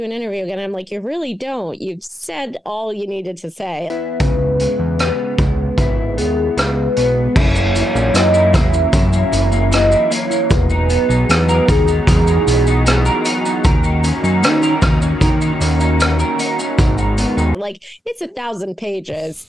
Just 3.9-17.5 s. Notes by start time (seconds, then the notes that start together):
Already playing: E3 B3 E4 G#4 B4
4.20 C#2 C#3, kick, closed hi-hat
4.60 G#3, closed hi-hat
4.79 E2
4.99 B3, cross-stick, closed hi-hat
5.38 C#2 G#3, kick, closed hi-hat
5.78 G#1 E4, kick, closed hi-hat
6.18 D#2 B3 G#4, closed hi-hat
6.57 C#2 G#3 B4, cross-stick, closed hi-hat
6.96 B1 B3, closed hi-hat
7.36 F#1 F#2 F#3 C#4 E4 C#5 A#5, kick, crash
7.56 A#3, shaker
7.76 E3, closed hi-hat, shaker
7.95 A#1 A#3, shaker
8.14 F#2 E3 D#5, cross-stick, closed hi-hat, shaker
8.34 E4, shaker
8.53 E2 A#3 E5, kick, cross-stick, closed hi-hat, shaker
8.73 E3, shaker
8.93 F#2 E4 E5, kick, closed hi-hat, shaker
9.12 A#3, shaker
9.32 F#1 E3, closed hi-hat, shaker
9.51 A#3, shaker
9.71 E3 D#5, cross-stick, closed hi-hat, shaker
9.90 E4, shaker
10.10 A#3 C#5, closed hi-hat, shaker
10.30 E3, shaker
10.50 E1 F#3 D#4 F#4 G#4 B4, kick, closed hi-hat, shaker
10.70 D#4, shaker
10.89 B3, closed hi-hat, shaker
11.09 B1 D#4, shaker
11.29 E2 B3, cross-stick, closed hi-hat, shaker
11.49 A#4, shaker
11.68 D#2 D#4 G#4, kick, closed hi-hat, shaker
11.88 B3, shaker
12.07 E2 E3 A#4, kick, closed hi-hat, shaker
12.27 D#4, shaker
12.47 B1 B3, closed hi-hat, shaker
12.67 D#4, shaker
12.86 B3, cross-stick, closed hi-hat, shaker
13.06 A#4, shaker
13.25 D#4, closed hi-hat, shaker
13.45 B3, shaker
13.63 D#2 D#3 A#3 C#4 A#4, kick, closed hi-hat, shaker
13.84 D#4, shaker
14.04 C#4, closed hi-hat, shaker
14.24 F#2 D#4, shaker
14.43 D#3 C#4, cross-stick, closed hi-hat, shaker
14.63 A#4, shaker
14.82 D#2 D#4, kick, cross-stick, closed hi-hat, shaker
15.02 C#4, shaker
15.21 D#3 A#4, kick, closed hi-hat, shaker
15.41 D#4, shaker
15.61 D#2 C#4, closed hi-hat, shaker
15.80 D#4, shaker
16.00 C#4, cross-stick, closed hi-hat, shaker
16.19 A#4, shaker
16.39 D#4, closed hi-hat, shaker
16.59 C#4, shaker
16.78 G#1 G#2 G#3 B3 A#4, kick, closed hi-hat, shaker
16.98 D#4, shaker
17.18 B3, closed hi-hat, shaker
17.37 D#2 D#4, shaker